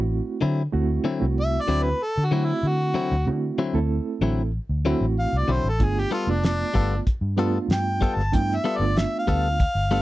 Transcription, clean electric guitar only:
0.41 0.61 D3 medium
0.41 0.61 F#3 medium
0.41 0.62 C4 medium
0.41 0.62 E4 medium
1.04 1.24 D3 medium
1.04 1.25 F#3 medium
1.04 1.25 C4 medium
1.04 1.25 E4 medium
1.68 1.88 D3 medium
1.68 1.88 F#3 medium
1.68 1.88 C4 medium
1.68 1.89 E4 medium
2.31 2.51 D3 medium
2.31 2.52 F#3 medium
2.31 2.52 C4 medium
2.31 2.52 E4 medium
2.94 3.14 D3 medium
2.94 3.14 F#3 medium
2.94 3.15 C4 medium
2.94 3.15 E4 medium
3.58 3.78 D3 medium
3.58 3.78 F#3 medium
3.58 3.78 C4 medium
3.58 3.78 E4 medium
4.22 4.41 D3 medium
4.22 4.41 F#3 medium
4.22 4.42 C4 medium
4.22 4.42 E4 medium
4.85 5.05 D3 medium
4.85 5.05 F#3 medium
4.85 5.05 C4 medium
4.85 5.05 E4 loud
5.48 5.68 D3 medium
5.48 5.68 F#3 medium
5.48 5.68 C4 medium
5.48 5.68 E4 medium
6.11 6.31 G3 medium
6.11 6.31 B3 medium
6.11 6.31 F4 medium
6.11 6.31 A4 medium
6.74 6.94 G3 medium
6.74 6.94 B3 medium
6.74 6.94 F4 medium
6.74 6.95 A4 medium
7.38 7.57 G3 medium
7.38 7.57 B3 medium
7.38 7.58 F4 loud
7.38 7.58 A4 medium
8.01 8.21 G3 medium
8.01 8.21 B3 medium
8.01 8.21 F4 medium
8.01 8.21 A4 medium
8.64 8.84 G3 medium
8.64 8.84 B3 medium
8.64 8.84 F4 medium
8.64 8.84 A4 medium
9.27 9.47 G3 medium
9.27 9.47 B3 medium
9.27 9.47 F4 medium
9.27 9.48 A4 medium
9.91 10.01 G3 medium
9.91 10.01 B3 medium
9.91 10.01 F4 medium
9.91 10.01 A4 medium

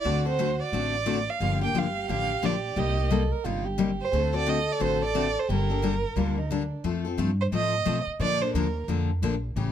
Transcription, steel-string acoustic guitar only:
0.04 0.25 D3 medium
0.04 0.25 A3 medium
0.04 0.25 C4 medium
0.04 0.25 F#4 medium
0.04 0.24 A4 medium
0.25 0.38 C4 soft
0.25 0.38 F#4 soft
0.25 0.38 A4 medium
0.39 0.50 D3 medium
0.39 0.50 A3 medium
0.39 0.50 C4 medium
0.39 0.50 F#4 medium
0.39 0.50 A4 medium
0.73 0.94 D3 medium
0.73 0.94 A3 medium
0.73 0.94 C4 medium
0.73 0.94 F#4 medium
0.73 0.94 A4 medium
1.06 1.17 D3 medium
1.06 1.17 A3 medium
1.06 1.18 C4 medium
1.06 1.18 F#4 medium
1.06 1.18 A4 medium
1.40 1.61 D3 medium
1.40 1.61 F3 medium
1.40 1.61 A#3 medium
1.40 1.61 D4 medium
1.40 1.60 G4 medium
1.61 1.74 A#3 soft
1.61 1.74 D4 soft
1.61 1.74 G4 medium
1.75 1.86 D3 medium
1.75 1.86 F3 medium
1.75 1.86 A#3 medium
1.75 1.86 D4 medium
1.75 1.86 G4 medium
2.09 2.30 D3 medium
2.09 2.30 F3 medium
2.09 2.30 A#3 medium
2.09 2.30 D4 medium
2.09 2.30 G4 medium
2.42 2.54 D3 medium
2.42 2.54 F3 medium
2.42 2.54 A#3 medium
2.42 2.54 D4 medium
2.42 2.54 G4 medium
2.76 2.97 C3 medium
2.76 2.97 G3 medium
2.76 2.97 A#3 medium
2.76 2.97 D#4 medium
2.76 2.96 G4 medium
2.98 3.10 A#3 soft
2.98 3.11 D#4 soft
2.98 3.10 G4 soft
3.10 3.22 C3 medium
3.10 3.22 G3 medium
3.10 3.22 A#3 medium
3.10 3.22 D#4 medium
3.10 3.22 G4 medium
3.44 3.66 C3 medium
3.44 3.66 G3 medium
3.44 3.66 A#3 medium
3.44 3.66 D#4 medium
3.44 3.66 G4 medium
3.78 3.89 C3 medium
3.78 3.90 G3 medium
3.78 3.90 A#3 medium
3.78 3.90 D#4 medium
3.78 3.90 G4 medium
4.13 4.33 D3 medium
4.13 4.33 A3 medium
4.13 4.33 C4 medium
4.13 4.33 F#4 medium
4.13 4.32 A4 medium
4.33 4.46 C4 soft
4.33 4.46 F#4 soft
4.33 4.46 A4 medium
4.46 4.58 D3 medium
4.46 4.58 A3 medium
4.46 4.58 C4 medium
4.46 4.58 F#4 medium
4.46 4.58 A4 medium
4.80 5.01 D3 medium
4.80 5.02 A3 medium
4.80 5.01 C4 medium
4.80 5.02 F#4 medium
4.80 5.02 A4 medium
5.15 5.26 D3 medium
5.15 5.26 A3 medium
5.15 5.26 C4 medium
5.15 5.26 F#4 loud
5.15 5.26 A4 medium
5.49 5.69 D3 medium
5.49 5.69 G3 medium
5.49 5.69 A#3 medium
5.49 5.69 D4 medium
5.49 5.69 A4 medium
5.70 5.82 A#3 soft
5.70 5.82 D4 medium
5.70 5.82 A4 medium
5.82 5.94 D3 medium
5.82 5.94 G3 medium
5.82 5.94 A#3 medium
5.82 5.94 D4 medium
5.82 5.94 A4 loud
6.16 6.37 D3 medium
6.16 6.38 G3 medium
6.16 6.38 A#3 medium
6.16 6.38 D4 medium
6.16 6.38 A4 medium
6.51 6.62 D3 medium
6.51 6.62 G3 medium
6.51 6.62 A#3 medium
6.51 6.62 D4 medium
6.51 6.62 A4 medium
6.84 7.05 F3 medium
6.84 7.05 A3 medium
6.84 7.05 C4 medium
6.84 7.05 F4 medium
6.84 7.03 A4 medium
7.05 7.17 C4 soft
7.05 7.18 F4 soft
7.05 7.18 A4 medium
7.18 7.29 F3 medium
7.18 7.30 A3 medium
7.18 7.30 C4 medium
7.18 7.30 F4 medium
7.18 7.30 A4 medium
7.52 7.73 F3 medium
7.52 7.74 A3 medium
7.52 7.74 C4 medium
7.52 7.74 F4 medium
7.52 7.74 A4 medium
7.85 7.97 F3 medium
7.85 7.97 A3 medium
7.85 7.98 C4 medium
7.85 7.98 F4 medium
7.85 7.98 A4 loud
8.20 8.40 D3 medium
8.20 8.41 F3 medium
8.20 8.41 A#3 medium
8.20 8.41 D4 medium
8.20 8.41 A4 medium
8.42 8.54 A#3 soft
8.42 8.55 D4 soft
8.42 8.54 A4 medium
8.55 8.66 D3 medium
8.55 8.66 F3 medium
8.55 8.66 A#3 medium
8.55 8.67 D4 medium
8.55 8.67 A4 medium
8.88 9.09 D3 medium
8.88 9.10 F3 medium
8.88 9.10 A#3 medium
8.88 9.10 D4 medium
8.88 9.10 A4 medium
9.23 9.34 D3 medium
9.23 9.34 F3 medium
9.23 9.34 A#3 medium
9.23 9.34 D4 medium
9.23 9.34 A4 medium
9.56 9.72 C#3 medium
9.56 9.72 E3 medium
9.56 9.72 A3 medium
9.56 9.72 C#4 medium
9.56 9.72 G4 medium

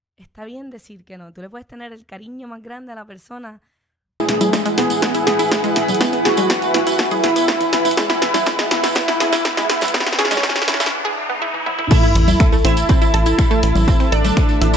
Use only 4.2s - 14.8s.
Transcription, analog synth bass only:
4.29 4.49 E1 loud
4.78 4.98 E1 medium
5.27 5.47 E1 medium
5.76 5.86 E1 medium
5.89 6.09 E1 loud
6.25 6.45 E1 loud
6.74 6.95 E1 medium
7.24 7.44 E1 loud
7.73 7.83 E1 medium
7.85 8.05 E1 loud
8.22 8.42 E1 loud
8.71 8.91 E1 medium
9.20 9.41 E1 loud
9.70 9.80 E1 medium
9.82 10.02 E1 loud
10.19 10.39 E1 loud
10.68 10.88 E1 medium
12.15 12.36 A1 loud
12.65 12.85 A1 medium
13.14 13.34 A1 loud
13.63 13.73 A1 medium
13.75 13.95 A1 loud
14.12 14.32 A1 loud
14.61 14.77 A1 medium

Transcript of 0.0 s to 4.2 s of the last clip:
está bien decir que no. Tú le puedes tener el cariño más grande a la persona